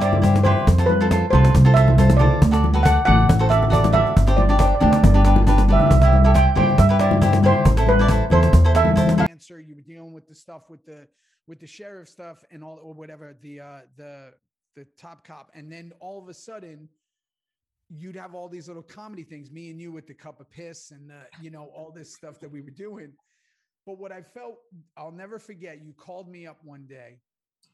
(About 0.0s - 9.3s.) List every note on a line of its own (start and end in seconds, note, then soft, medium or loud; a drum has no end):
0.00 0.52 G2 medium
0.00 0.15 E4 medium
0.00 0.15 G4 soft
0.00 0.15 C5 medium
0.00 0.47 D5 medium
0.00 cajon slap medium
0.13 high conga medium
0.13 low conga medium
0.22 0.36 E4 medium
0.22 0.37 G4 medium
0.22 0.37 C5 medium
0.22 cajon bass medium
0.34 cajon slap medium
0.34 high conga medium
0.43 0.65 E4 medium
0.43 0.65 G4 medium
0.43 0.65 B4 medium
0.43 0.89 C5 medium
0.43 cajon slap soft
0.43 low conga medium
0.57 cajon slap soft
0.67 1.21 F2 medium
0.67 cajon bass loud
0.78 0.91 F4 medium
0.78 0.91 A4 medium
0.78 0.92 C5 medium
0.78 cajon slap medium
0.86 1.32 B4 medium
0.86 cajon slap soft
0.86 high conga medium
1.00 1.07 F4 medium
1.00 1.07 A4 medium
1.00 1.07 C5 medium
1.00 cajon slap soft
1.11 1.24 F4 medium
1.11 1.25 A4 medium
1.11 1.25 C5 medium
1.11 cajon bass medium
1.11 cajon slap medium
1.30 1.51 C2 medium
1.30 1.52 F4 medium
1.30 1.53 A4 medium
1.30 1.77 C5 medium
1.30 cajon slap soft
1.30 low conga medium
1.35 1.53 B4 medium
1.45 cajon slap medium
1.55 2.27 C2 medium
1.55 cajon bass medium
1.65 1.72 F4 medium
1.65 1.72 A4 medium
1.65 1.72 C5 medium
1.74 1.90 F4 medium
1.74 1.90 A4 medium
1.74 1.90 C5 medium
1.74 2.16 E5 medium
1.74 cajon slap medium
1.88 high conga medium
1.88 low conga medium
1.98 2.12 F4 medium
1.98 2.12 A4 medium
1.98 2.12 C5 medium
1.98 cajon bass medium
2.10 cajon slap medium
2.10 high conga medium
2.17 2.39 F4 medium
2.17 2.40 A4 medium
2.17 2.86 D5 medium
2.17 low conga medium
2.21 2.40 C5 medium
2.32 cajon slap soft
2.42 2.96 D2 medium
2.42 cajon bass loud
2.51 2.65 F#4 medium
2.51 2.65 A4 medium
2.51 2.66 D5 medium
2.51 cajon slap medium
2.63 cajon slap soft
2.63 high conga medium
2.74 2.80 F#4 medium
2.74 2.81 A4 medium
2.74 2.81 B4 medium
2.74 cajon slap soft
2.83 2.98 F#4 medium
2.83 2.99 A4 medium
2.83 2.99 D5 medium
2.83 3.04 F#5 medium
2.83 cajon bass medium
2.83 cajon slap medium
3.05 3.26 A1 medium
3.05 3.26 F#4 medium
3.05 3.26 A4 medium
3.05 3.27 D5 medium
3.05 3.47 F#5 medium
3.05 cajon slap soft
3.05 low conga medium
3.19 cajon slap soft
3.29 4.02 A1 medium
3.29 cajon bass loud
3.39 3.46 F#4 medium
3.39 3.47 A4 medium
3.39 3.47 C5 medium
3.49 3.63 F#4 medium
3.49 3.64 A4 medium
3.49 3.64 D5 medium
3.49 3.73 E5 medium
3.49 cajon slap medium
3.63 low conga medium
3.70 3.85 F#4 medium
3.70 3.86 A4 medium
3.70 3.86 D5 medium
3.70 3.83 D5 medium
3.70 cajon bass medium
3.84 cajon slap medium
3.84 high conga medium
3.93 4.13 F#4 medium
3.93 4.14 A4 medium
3.93 4.14 D5 medium
3.93 4.39 E5 medium
3.93 low conga medium
4.06 cajon slap soft
4.17 4.71 G1 medium
4.17 cajon bass medium
4.27 4.40 D4 medium
4.27 4.40 G4 medium
4.27 4.41 C5 medium
4.27 cajon slap medium
4.37 4.58 D5 medium
4.37 cajon slap soft
4.37 high conga medium
4.49 4.55 D4 medium
4.49 4.56 G4 medium
4.49 4.56 D5 medium
4.49 cajon slap soft
4.58 4.73 D4 medium
4.58 4.73 G4 medium
4.58 4.74 C5 medium
4.58 4.65 D5 medium
4.58 cajon bass medium
4.58 cajon slap medium
4.66 4.73 D5 soft
4.74 4.81 D5 medium
4.80 5.00 D2 medium
4.80 5.01 D4 medium
4.80 5.01 G4 medium
4.80 5.02 C5 medium
4.80 4.89 D5 soft
4.80 cajon slap soft
4.80 low conga medium
4.90 4.97 D5 medium
4.90 cajon slap medium
4.98 5.04 D5 soft
5.03 5.76 G1 medium
5.03 5.12 D5 medium
5.03 cajon bass loud
5.03 high conga medium
5.14 5.21 D4 medium
5.14 5.21 G4 medium
5.14 5.22 B4 medium
5.14 5.21 D5 soft
5.25 5.39 D4 medium
5.25 5.39 G4 medium
5.25 5.40 B4 medium
5.25 cajon slap medium
5.36 high conga medium
5.36 low conga medium
5.47 5.61 D4 medium
5.47 5.61 G4 medium
5.47 5.62 B4 medium
5.47 cajon bass medium
5.58 cajon slap medium
5.58 high conga soft
5.68 5.89 D4 medium
5.68 5.89 G4 medium
5.68 5.90 B4 medium
5.68 low conga medium
5.73 5.79 E5 medium
5.80 5.85 E5 medium
5.80 cajon slap soft
5.80 low conga medium
5.86 5.92 E5 medium
5.91 6.45 C2 medium
5.91 6.00 E5 medium
5.91 cajon bass loud
6.02 6.15 E4 medium
6.02 6.16 G4 medium
6.02 6.16 C5 medium
6.02 6.07 E5 medium
6.02 cajon slap medium
6.08 6.15 E5 medium
6.13 6.23 E5 medium
6.13 high conga medium
6.24 6.31 E4 medium
6.24 6.31 G4 medium
6.24 6.31 A4 medium
6.24 6.31 E5 medium
6.24 cajon slap soft
6.34 6.48 E4 medium
6.34 6.48 G4 soft
6.34 6.49 C5 medium
6.34 6.56 G5 medium
6.34 cajon bass medium
6.34 cajon slap medium
6.55 6.75 G2 medium
6.55 6.76 E4 medium
6.55 6.76 G4 medium
6.55 6.77 C5 medium
6.55 6.77 G5 medium
6.55 cajon slap soft
6.55 low conga medium
6.68 cajon slap soft
6.78 7.51 G2 medium
6.78 7.01 E5 medium
6.78 cajon bass loud
6.89 6.96 E4 medium
6.89 6.96 G4 medium
6.89 6.96 B4 medium
6.99 7.13 E4 medium
6.99 7.14 G4 medium
6.99 7.14 C5 medium
6.99 7.41 D5 medium
6.99 cajon slap medium
7.11 cajon slap soft
7.11 high conga medium
7.11 low conga medium
7.21 7.35 E4 medium
7.21 7.36 G4 medium
7.21 7.36 C5 medium
7.21 cajon bass medium
7.32 cajon slap medium
7.32 high conga medium
7.43 7.63 E4 medium
7.43 7.64 G4 medium
7.43 7.64 C5 medium
7.43 7.90 C5 medium
7.43 cajon slap soft
7.43 low conga medium
7.55 cajon slap soft
7.65 8.20 A1 medium
7.65 cajon bass loud
7.77 7.90 E4 medium
7.77 7.90 A4 medium
7.77 7.91 C5 medium
7.77 cajon slap medium
7.87 8.33 B4 medium
7.87 high conga medium
7.99 8.05 E4 medium
7.99 8.06 A4 medium
7.99 8.06 D5 medium
7.99 cajon slap soft
8.08 8.23 E4 medium
8.08 8.23 A4 medium
8.08 8.24 C5 medium
8.08 cajon bass medium
8.08 cajon slap medium
8.30 8.49 E2 medium
8.30 8.51 E4 medium
8.30 8.51 A4 medium
8.30 8.77 C5 medium
8.30 8.52 C5 medium
8.30 cajon slap soft
8.30 low conga medium
8.43 cajon slap medium
8.53 9.25 E2 medium
8.53 cajon bass loud
8.64 8.71 E4 medium
8.64 8.71 A4 medium
8.64 8.71 C5 medium
8.75 8.88 E4 medium
8.75 8.89 A4 medium
8.75 8.89 C5 medium
8.75 9.16 E5 medium
8.75 cajon slap medium
8.85 cajon slap soft
8.85 high conga medium
8.85 low conga medium
8.96 9.10 E4 medium
8.96 9.10 A4 medium
8.96 9.11 C5 medium
8.96 cajon bass medium
9.07 cajon slap medium
9.07 high conga medium
9.18 9.27 E4 medium
9.18 9.27 A4 medium
9.18 9.27 C5 medium
9.18 9.27 F5 medium
9.18 low conga medium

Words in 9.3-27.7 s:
cancer you were dealing with the stuff with the with the sheriff stuff and all or whatever the uh the the top cop and then all of a sudden you'd have all these little comedy things me and you with the cup of piss and uh, you know all this stuff that we were doing but what i felt i'll never forget you called me up one day